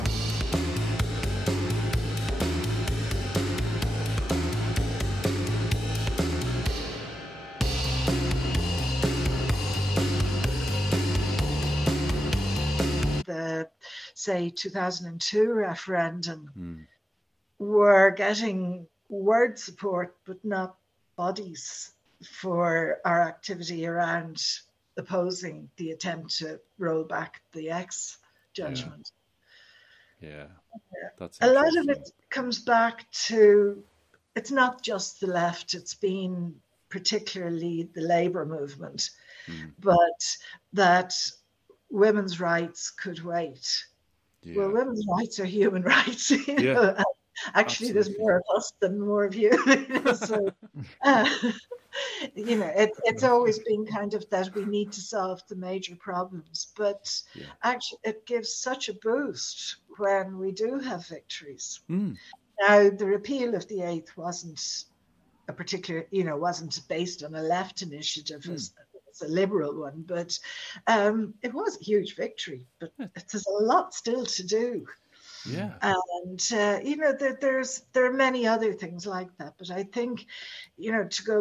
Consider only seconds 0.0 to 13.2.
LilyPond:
<<
  \new Staff \with { instrumentName = "Picked electric bass" } { \clef bass \time 4/4 \key a \minor \tempo 4 = 127 a,,4 e,8 a,,8 a,,8 g,,8 g,,8 a,,8 | a,,4 e,8 a,,8 a,,8 g,,8 g,,8 a,,8 | a,,4 e,8 a,,8 a,,8 g,,8 g,,8 a,,8 | a,,4 e,8 b,,8 r2 |
c,8 c,8 c,8 c,8 f,8 c,8 c,8 c,8 | g,,8 g,,8 g,,8 g,,8 c,8 g,,8 g,,8 g,,8 | d,8 d,8 d,8 d,8 g,8 d,8 d,8 d,8 | }
  \new DrumStaff \with { instrumentName = "Drums" } \drummode { \time 4/4 <cymc bd>8 cymr16 bd16 <cymr sn>8 cymr8 <bd cymr>8 <bd cymr>8 <cymr sn>8 cymr8 | <bd cymr>8 cymr16 bd16 <cymr sn>8 cymr8 <bd cymr>8 <bd cymr>8 <cymr sn>8 <bd cymr>8 | <bd cymr>8 cymr16 bd16 <cymr sn>8 cymr8 <bd cymr>8 <bd cymr>8 <cymr sn>8 cymr8 | <bd cymr>8 cymr16 bd16 <cymr sn>8 cymr8 <cymc bd>4 r4 |
<cymc bd>8 cymc8 <cymc sn>8 <cymc bd>8 <cymc bd>8 cymc8 <cymc sn>8 <cymc bd>8 | <cymc bd>8 cymc8 <cymc sn>8 <cymc bd>8 <cymc bd>8 cymc8 <cymc sn>8 <cymc bd>8 | <cymc bd>8 cymc8 <cymc sn>8 <cymc bd>8 <cymc bd>8 cymc8 <cymc sn>8 <cymc bd>8 | }
>>